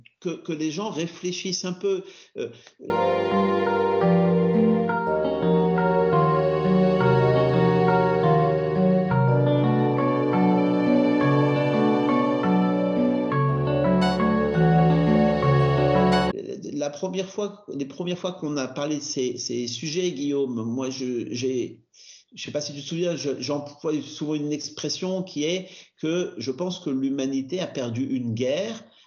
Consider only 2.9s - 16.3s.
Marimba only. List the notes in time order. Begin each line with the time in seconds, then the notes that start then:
3.31 G3
4.02 F3
4.54 A3
5.42 F3
6.12 D#3
6.65 F#3
7.00 C3
7.53 F3
8.23 D#3
8.76 F#3
9.11 C3
9.63 A3
9.99 B3
10.34 F#3
10.86 B3
11.22 C#3
11.74 A3
12.09 B3
12.44 F#3
12.96 B3
13.32 C#3
13.85 F#3
14.20 A3
14.54 E3
15.07 A3
15.42 C#3
15.95 F#3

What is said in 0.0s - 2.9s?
que, les gens réfléchissent un peu. Euh,